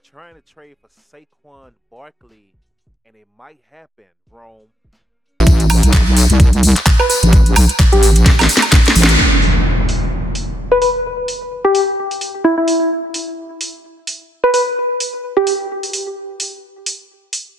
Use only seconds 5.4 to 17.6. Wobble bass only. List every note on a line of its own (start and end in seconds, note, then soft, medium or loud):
5.47 5.81 A1 loud
5.83 6.28 B1 loud
6.30 6.74 C2 loud
7.23 7.54 A1 loud
7.56 7.67 B1 loud
7.93 8.24 A1 loud
8.26 8.47 A1 loud
8.96 9.17 A1 loud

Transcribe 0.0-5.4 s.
trying to trade for Saquon Barkley, and it might happen, Rome.